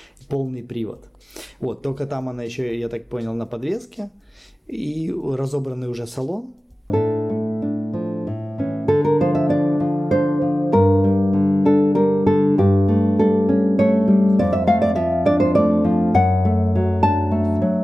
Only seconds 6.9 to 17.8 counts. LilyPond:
\new Staff \with { instrumentName = "Nylon-string guitar" } { \time 3/4 \key d \minor \tempo 4 = 99 << { <d' a'>2~ <d' a'>8 r8 | a'16 bes'16 c''16 e''16 d''4 c''4 | bes'4. a'8 bes'8 a'8 | g'4 a'4 cis''4 |
d''16 e''16 f''16 d''16 e''8 d''16 c''16 d''8 r8 | \key d \phrygian fis''4. a''4. | } \\ { a,8 a8 d'8 f8 a,8 <e cis'>8 | d8 f8 d'8 f8 d'8 f8 | g,8 g8 d8 d'8 g8 d8 | g,8 a8 g8 cis'8 a8 g8 |
f,8 a8 f8 d'8 a8 f8 | fis,8 a8 fis8 d'8 a8 fis8 | } >> }